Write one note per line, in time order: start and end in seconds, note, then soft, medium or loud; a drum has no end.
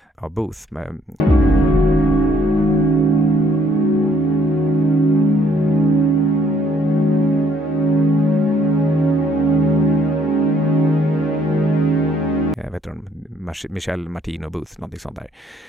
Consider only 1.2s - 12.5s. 1.20 12.54 D#3 medium
1.20 12.54 G#3 medium
1.20 12.54 C#4 medium
1.20 12.54 F#4 medium
1.27 12.54 D#2 medium
1.27 12.54 D#3 medium
1.27 impact medium
1.31 12.54 D#4 soft